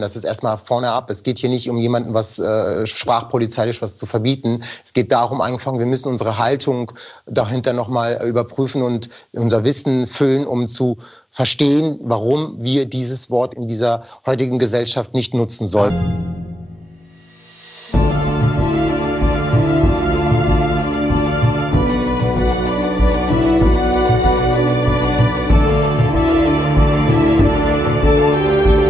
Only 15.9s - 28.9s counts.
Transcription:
15.99 A2, reverse cymbal
17.90 D2 D3 A3 F4 D5 A5, taiko, impact
17.94 D2 D3 A4
18.10 A4 F5
18.24 F4 D5 A5
18.41 A4 F5, taiko mid
18.57 E4 F4 D5 E5 A5, taiko
18.73 A4 F5
18.87 D4 F4 D5 A5
19.04 A4 F5
19.20 F4 D5 A5, taiko
19.35 A4 F5
19.50 E4 F4 D5 E5 A5, taiko mid
19.68 A4 F5
19.82 F4 D5 F5 A5, taiko
19.98 A4 F5
20.14 F4 D5 A5
20.31 A4 F5, taiko mid
20.45 F4 D5 A5, taiko
20.61 A4 F5
20.76 D4 F4 D5 A5
20.81 D5
20.93 A4 F5
21.08 F4 D5 A5, taiko
21.25 A4 F5
21.41 F4 D5 A5, taiko mid
21.56 A4 F5
21.70 B1 B2 B3 B4 D5 B5, taiko
21.86 B4 D5 F#5
22.02 B4 D5 B5
22.17 B4 D5 F#5, taiko mid
22.34 F#4 B4 D5 F#5 B5, taiko
22.51 B4 D5 F#5
22.66 D4 B4 D5 B5
22.81 B4 D5 F#5
22.97 B4 D5 B5, taiko
23.11 F#5
23.16 B4 D5
23.28 E4 B4 D5 E5 B5, taiko mid
23.44 B4 D5 F#5
23.60 F#4 B4 D5 F#5 B5, taiko
23.76 B4 D5 F#5
23.92 B4 D5 B5
24.07 B4 D5 F#5, taiko mid
24.22 B4 D5 B5, taiko
24.38 B4 D5 F#5
24.53 D4 B4 D5 B5
24.68 B4 F#5
24.73 D5
24.85 B4 D5 B5, taiko
25.02 B4 D5 F#5
25.19 B4 D5 B5, taiko mid
25.36 B4 D5 F#5
25.50 D2 D3 A3 A4 D5 A5, taiko
25.69 A4 D5 F5
25.83 A4 D5 A5
25.98 A4 D5 F5, taiko mid
26.10 E4 A4 D5 A5, taiko
26.16 E5
26.29 A4 D5 F5
26.45 D4 A4 D5 A5
26.60 A4 D5 F5
26.76 A4 D5 A5, taiko
26.90 A4 D5
26.95 F5
27.06 E4 A4 D5 E5 A5, taiko mid
27.22 A4 D5
27.27 F5
27.39 D4 A4 D5 A5, taiko
27.56 A4 D5 F5
27.71 A4 D5 A5
27.85 A4 D5 F5, taiko mid
28.02 A4 D5 A5, taiko
28.19 A4 D5 F5
28.33 G4 A4 D5 G5 A5
28.48 A4 D5 F5
28.64 A4 D5 A5, taiko
28.80 A4 D5 F5

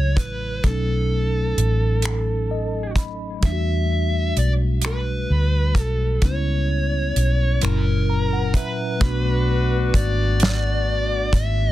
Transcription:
Already playing: C#2 C#3 F#3 A3 E4 C#5
0.17 A1 B4, kick, closed hi-hat
0.63 B1 F#3 A3 C#4 A4, kick, closed hi-hat
0.69 D#4
1.57 A1, closed hi-hat
2.02 finger snap, closed hi-hat
2.51 D#5
2.96 B5, kick, closed hi-hat
3.41 E2 G3 A3 D4, kick, closed hi-hat
3.45 E4 E5
3.52 F#4
4.37 B1 D5, closed hi-hat
4.82 finger snap, closed hi-hat
4.86 B4
5.30 D2
5.75 B1, kick, closed hi-hat
5.82 A4
6.22 C#2 G3 B3 C#4 D#4 C#5, kick, closed hi-hat
6.31 E4
7.16 B1, closed hi-hat
7.61 F#1 A#2 F#3 C#4 E4 A#4, finger snap, closed hi-hat
8.10 A#5
8.33 F#5
8.54 B4 E5, kick, closed hi-hat
9.00 B1 A3 B3 D4 F#4, kick, closed hi-hat
9.05 F#4
9.94 G#1 D5, kick, closed hi-hat
10.40 snare, closed hi-hat
11.33 G#1 E5, kick, closed hi-hat

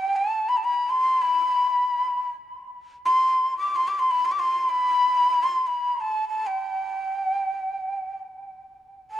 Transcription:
Already playing: G5
0.16 A5
0.49 B5
0.57 A5
0.64 B5
0.90 C6
1.22 B5
3.06 C6
3.58 D6
3.76 C6
3.88 D6
3.99 C6
4.11 B5
4.25 C6
4.32 D6
4.39 C6
4.69 B5
5.43 C6
5.67 B5
6.00 A5
6.29 A5
6.47 G5
9.11 A5

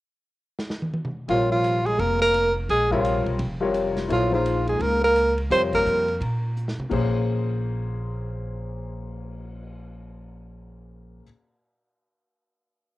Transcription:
0.59 snare
0.70 snare
0.82 high tom
0.94 high tom
1.05 mid tom
1.28 A#1 C3 F3 G3 F4 A#4 C#5, ride
1.50 F3 F4
1.64 hi-hat pedal, ride
1.86 G#3 G#4, ride
1.98 F1 A#3 A#4, ride
2.20 A#3 A#4
2.34 hi-hat pedal, ride
2.68 A#1 G#3 G#4, ride
2.90 C3 F3 G3 F4 A#4 C#5, kick
3.05 hi-hat pedal, ride
3.26 B1, ride
3.39 F1, ride
3.60 C3 G3 F4 A#4 C#5
3.74 hi-hat pedal, ride
3.97 snare, ride
4.08 A#1 F3 F#3 B3 E4 F4 A4 C#5, ride
4.31 F3 A#3 D#4 F4 G#4 C5
4.46 hi-hat pedal, ride
4.67 G#3 G#4, ride
4.80 C#2 A#3 A#4, ride
5.02 A#3 A#4
5.16 hi-hat pedal, ride
5.38 ride
5.50 F2 C3 G3 C4 F4 A#4 C5 C#5, ride
5.73 A#3 A#4, kick, ride
5.86 F2, hi-hat pedal
6.08 ride
6.21 A#2, ride
6.57 hi-hat pedal
6.68 snare
6.78 muted upright bass stroke, mid tom
6.90 A#1 A#2 A#3 C#4 G#4 C5, kick, crash
7.13 cymbal swell

